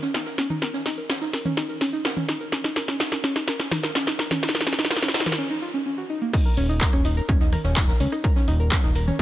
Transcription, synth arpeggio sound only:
0.03 C#4
0.14 D#4
0.26 A#4
0.38 C#4
0.50 D#4
0.62 A#4
0.74 C#4
0.86 D#4
0.98 A#4
1.10 C#4
1.22 D#4
1.33 A#4
1.46 C#4
1.57 D#4
1.69 A#4
1.81 C#4
1.93 D#4
2.05 A#4
2.17 C#4
2.29 D#4
2.41 A#4
2.52 C#4
2.64 D#4
2.76 A#4
2.88 C#4
3.00 D#4
3.12 A#4
3.24 C#4
3.36 D#4
3.48 A#4
3.60 C#4
3.72 D#4
3.83 A#4
3.95 C#4
4.07 D#4
4.19 A#4
4.31 C#4
4.43 D#4
4.55 A#4
4.67 C#4
4.79 D#4
4.91 A#4
5.03 C#4
5.14 D#4
5.26 A#4
5.38 C#4
5.50 D#4
5.62 F4
5.74 C#4
5.86 C#4
5.98 F#4
6.10 D#4
6.22 A#3
6.33 D#4 D#5
6.45 A#4 A#5
6.57 C#4 C#5
6.69 D#4 D#5
6.81 A#4 A#5
6.93 C#4 C#5
7.05 D#4 D#5
7.17 A#4 A#5
7.29 C#4 C#5
7.41 D#4 D#5
7.53 A#4 A#5
7.65 C#4 C#5
7.76 D#4 D#5
7.88 A#4 A#5
8.00 C#4 C#5
8.12 D#4 D#5
8.24 A#4 A#5
8.36 C#4 C#5
8.48 D#4 D#5
8.60 A#4 A#5
8.72 C#4 C#5
8.84 D#4 D#5
8.96 A#4 A#5
9.07 C#4 C#5

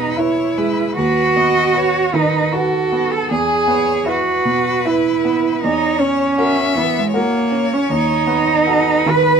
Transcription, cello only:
Already playing: D#4
0.16 E4
0.95 F#4
2.14 D#4
2.52 F#4
3.12 A4
3.30 G#4
4.07 F#4
4.85 E4
5.62 D#4
6.00 C#4
6.77 B3
6.98 G#3
7.15 A#3
7.73 C#4
7.93 D#4
9.09 B4

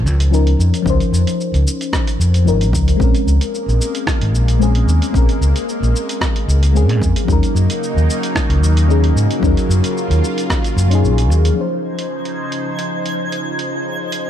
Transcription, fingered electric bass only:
0.06 C#2
0.59 F2
0.86 C#2
1.13 F2
1.54 C#2
2.20 F2
2.46 G#1
2.73 C#2
3.00 A#1
3.27 C#2
3.68 A#1
4.22 G#1
4.34 A#1
4.87 D#2
5.14 A#1
5.41 C#2
5.82 A#1
6.48 C#2
6.89 A#2
7.02 F2
7.28 D#2
7.55 F#2
7.96 D#2
8.50 C#2
8.62 D#2
9.15 G#2
9.43 D#2
9.69 F#2
10.10 D#2
10.76 F#2
11.03 A#1
11.30 D#2

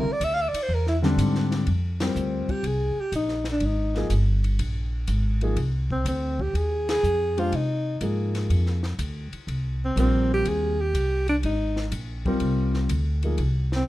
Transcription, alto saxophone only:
0.00 A#4
0.12 D5
0.25 E5
0.34 F5
0.41 E5
0.49 D5
0.63 C5
0.75 A#4
0.89 E4
2.03 C4
2.51 G4
2.67 G#4
3.01 G4
3.16 D#4
3.52 D4
3.66 D#4
5.92 C4
6.09 C4
6.42 G4
6.57 G#4
6.90 G#4
7.39 F4
7.55 D#4
9.85 C4
10.00 C4
10.34 G4
10.48 G#4
10.81 G4
11.29 D4
11.46 D#4
13.76 C4

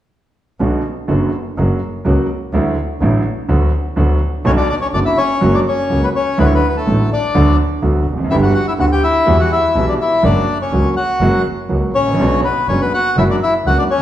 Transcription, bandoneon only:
4.46 C#4 C#5
4.57 D4 D5
4.69 D4 D5
4.81 C#4 C#5
4.94 D4 D5
5.05 E4 E5
5.17 C#4 C#5
5.54 D4 D5
5.68 C#4 C#5
6.04 B3 B4
6.16 C#4 C#5
6.40 B3 B4
6.46 C#5
6.55 B3 B4
6.69 B4
6.77 A3 A4
7.12 D4 D5
8.30 E4 E5
8.43 F#4 F#5
8.54 F#4 F#5
8.68 E4 E5
8.80 F#4 F#5
8.92 G4 G5
9.04 E4 E5
9.40 F#4 F#5
9.52 E4 E5
9.89 D4 D5
10.01 E4 E5
10.24 D4 D5
10.62 C#4 C#5
10.97 F#4 F#5
11.95 C#4 C#5
12.44 B3 B4
12.68 C#4 C#5
12.81 B3 B4
12.94 F#4 F#5
13.18 E4 E5
13.30 D4 D5
13.43 E4 E5
13.67 F#4 F#5
13.78 D4 D5
13.90 C#4 C#5

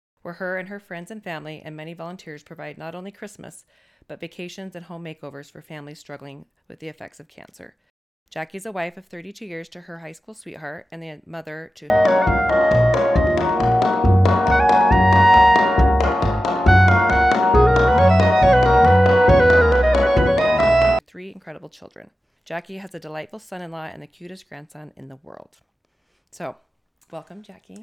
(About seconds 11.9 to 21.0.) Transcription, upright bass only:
12.27 C#2
12.71 A#1
13.16 D#2
13.60 A#1
14.05 F#2
14.48 C#2
14.92 F#2
15.36 C#2
15.79 C#2
16.23 G#1
16.66 F#2
17.10 C#2
17.54 B1
17.99 F#2
18.42 B1
18.86 F#2
19.29 E2
19.73 B1
20.17 E2
20.61 B1

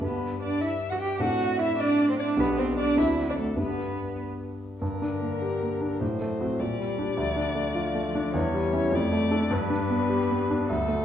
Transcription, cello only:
0.03 B3
0.41 D4
0.61 E4
0.92 F#4
1.01 G4
1.15 G4
1.21 F#4
1.59 E4
1.79 D4
2.10 C4
2.20 D4
2.40 B3
2.59 C4
2.79 D4
2.98 E4
3.29 D4
3.38 A3
3.60 B3
4.81 D3
5.98 F#3
6.57 G3
7.18 F3
8.34 G3
8.91 A3
9.52 G3
10.68 F#3

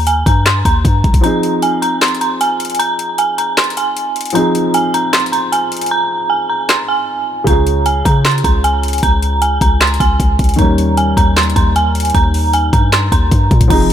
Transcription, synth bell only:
0.07 G#5
0.26 A#5
0.46 C6
0.65 A#5
1.24 A#5
1.63 G#5
1.82 A#5
2.02 C6
2.21 A#5
2.41 G#5
2.79 A#5
3.18 G#5
3.38 A#5
3.58 C6
3.77 G#5
4.35 A#5
4.74 G#5
4.94 A#5
5.13 C6
5.32 A#5
5.52 G#5
5.91 A#5
6.30 G#5
6.49 A#5
6.69 C6
6.88 G#5
7.47 A#5
7.86 G#5
8.05 A#5
8.25 C6
8.44 A#5
8.64 G#5
9.03 A#5
9.42 G#5
9.62 A#5
9.81 C6
10.00 G#5
10.59 A#5
10.97 G#5
11.17 A#5
11.37 C6
11.56 A#5
11.76 G#5
12.15 A#5
12.54 G#5
12.73 A#5
12.93 C6
13.12 A#5
13.70 A#5

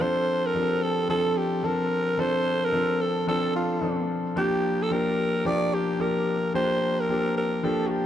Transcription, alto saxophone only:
0.01 C5
0.46 A#4
0.83 A4
1.10 A4
1.38 G4
1.65 A#4
2.20 C5
2.65 A#4
3.01 A4
3.29 A4
3.56 F4
4.38 G4
4.83 A4
4.92 A#4
5.47 D5
5.74 G4
6.01 A#4
6.55 C5
7.00 A#4
7.37 A#4
7.64 A4
7.87 F#4
7.91 G4

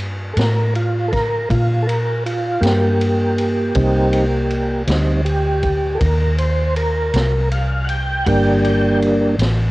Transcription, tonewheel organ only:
0.33 A4 A#4
0.76 F4
1.08 A4
1.13 A#4
1.50 F4
1.82 A4
1.87 A#4
2.26 F4
2.61 A#3 G4
3.75 G3 C4 D#4
4.87 G3 C4 D#4
5.25 G4
5.95 A4
5.99 A#4
6.39 C5
6.77 A#4
7.51 F5
7.85 F#5
7.89 G5
8.25 G3 A#3 D4 F#5 G5

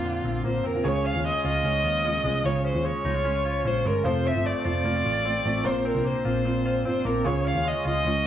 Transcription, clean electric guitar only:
Already playing: A#2 A#3 C4 F4
0.05 D3
0.25 C4
0.44 A#3
0.64 C4
0.84 C#3
1.04 C#4
1.24 G#3
1.45 F4
1.65 C#4
1.85 F4
2.05 C#4
2.25 G#3
2.44 C#3
2.65 C#4
2.85 G#3
3.05 D#4
3.14 F4
3.25 C#4
3.45 F4
3.65 C#4
3.85 G#3
4.05 F3
4.25 C4
4.45 A3
4.65 F4
4.85 A#3
4.95 C4
5.05 F4
5.25 C4
5.46 A3
5.65 A#2
5.85 C4
6.05 A#3
6.25 F4
6.45 C4
6.66 F4
6.85 C4
7.05 A#3
7.25 C#3
7.45 C#4
7.65 G#3
7.85 F4
8.05 C#4

